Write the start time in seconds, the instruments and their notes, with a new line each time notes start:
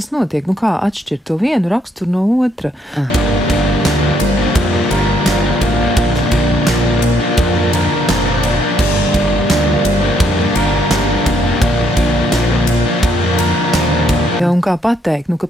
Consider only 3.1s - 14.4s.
Already playing: clean electric guitar A#3 D4 A#4, string section D4 A#4 F5
3.13 fingered electric bass G1, distorted electric guitar G2 D3 G3 A#3 D4, clean electric guitar G2, string section G4, vibraphone D5, kick, ride
3.48 fingered electric bass G1, distorted electric guitar D3 G3 A#3 D4, clean electric guitar D3, kick, ride
3.83 fingered electric bass D2, distorted electric guitar G2 D3 G3 A#3 D4, clean electric guitar F3, vibraphone D5, snare, ride
4.02 distorted electric guitar G3 A#3 D4
4.20 fingered electric bass G1, clean electric guitar A#3, vibraphone C5, muted distorted electric guitar stroke, ride
4.37 distorted electric guitar G3 A#3 D4
4.55 fingered electric bass F2, clean electric guitar F4, vibraphone A#4, kick, ride
4.73 distorted electric guitar G3 A#3 D4
4.90 fingered electric bass G1, distorted electric guitar D3 G3 A#3 D4, clean electric guitar A#4, ride
5.26 fingered electric bass G1, distorted electric guitar G2 D3 G3 A#3 D4, clean electric guitar F4, vibraphone D5, snare, ride
5.43 distorted electric guitar G3 A#3 D4
5.61 fingered electric bass A1, clean electric guitar A#3, vibraphone F5, kick, ride
5.78 distorted electric guitar G3 A#3 D4
5.96 fingered electric bass A#1, distorted electric guitar A#2 D3 F3 A#3 D4, clean electric guitar A#2, string section F4 F5, vibraphone D5, kick, ride
6.14 snare
6.31 fingered electric bass A#1, distorted electric guitar D3 F3 A#3 D4, clean electric guitar D3, kick, ride
6.66 fingered electric bass A#1, distorted electric guitar A#2 D3 F3 A#3 D4, clean electric guitar F3, vibraphone A#4, snare, ride
6.84 distorted electric guitar F3 A#3 D4
7.02 clean electric guitar A#3, vibraphone D5, muted distorted electric guitar stroke, ride
7.19 distorted electric guitar F3 A#3 D4
7.37 fingered electric bass F2, clean electric guitar D4, vibraphone A#4, kick, ride
7.55 distorted electric guitar F3 A#3 D4
7.72 distorted electric guitar D3 F3 A#3 D4, clean electric guitar A#4, ride
8.07 fingered electric bass F1, distorted electric guitar A#2 D3 F3 A#3, clean electric guitar D4, vibraphone C5, snare, ride
8.12 distorted electric guitar D4
8.26 distorted electric guitar F3 A#3 D4
8.43 clean electric guitar A#3, vibraphone D5, ride
8.61 distorted electric guitar F3 A#3 D4
8.78 fingered electric bass G1, distorted electric guitar G2 D3 G3 A#3 D4, clean electric guitar G2, string section G4, vibraphone D5, kick, crash
9.13 fingered electric bass G1, distorted electric guitar D3 G3 A#3 D4, clean electric guitar D3, kick, ride
9.48 fingered electric bass D2, distorted electric guitar G2 D3 G3 A#3 D4, clean electric guitar F3, vibraphone D5, snare, ride
9.66 distorted electric guitar G3 A#3 D4
9.85 fingered electric bass G1, clean electric guitar A#3, vibraphone C5, muted distorted electric guitar stroke, ride
10.01 distorted electric guitar G3 A#3 D4
10.20 fingered electric bass F2, clean electric guitar D4, vibraphone A#4, kick, ride
10.37 distorted electric guitar G3 A#3 D4
10.54 fingered electric bass G1, distorted electric guitar D3 G3 A#3 D4, clean electric guitar A#4, ride
10.91 fingered electric bass G1, distorted electric guitar G2 D3 G3 A#3 D4, clean electric guitar D4, vibraphone D5, snare, ride
11.08 distorted electric guitar G3 A#3 D4
11.26 fingered electric bass F1, clean electric guitar A#3, vibraphone F5, kick, ride
11.44 distorted electric guitar G3 A#3 D4
11.61 fingered electric bass A#1, clean electric guitar A#2, distorted electric guitar A#2 D3 F3 A#3 D4, string section F4, vibraphone D5, kick, ride
11.97 fingered electric bass A#1, clean electric guitar D3, distorted electric guitar D3 F3 A#3 D4, kick, ride
12.32 fingered electric bass A#1, distorted electric guitar A#2 D3 F3 A#3 D4, clean electric guitar F3, vibraphone A#4, snare, ride
12.50 distorted electric guitar F3 A#3 D4
12.67 clean electric guitar A#3, vibraphone D5, muted distorted electric guitar stroke, ride
12.86 distorted electric guitar F3 A#3 D4
13.02 fingered electric bass F2, clean electric guitar D4, vibraphone A#4, kick, ride
13.21 distorted electric guitar F3 A#3 D4
13.38 distorted electric guitar D3 F3 A#3 D4, clean electric guitar A#4, ride
13.73 fingered electric bass D#2, distorted electric guitar A#2 D3 F3 A#3 D4, clean electric guitar D4, vibraphone C5, snare, ride
13.92 distorted electric guitar F3 A#3 D4
14.08 clean electric guitar A#3, vibraphone D5, kick, ride
14.27 distorted electric guitar F3 A#3 D4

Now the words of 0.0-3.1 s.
tas notiek, nu, kā atšķirt to vienu raksturu no otra, Aha.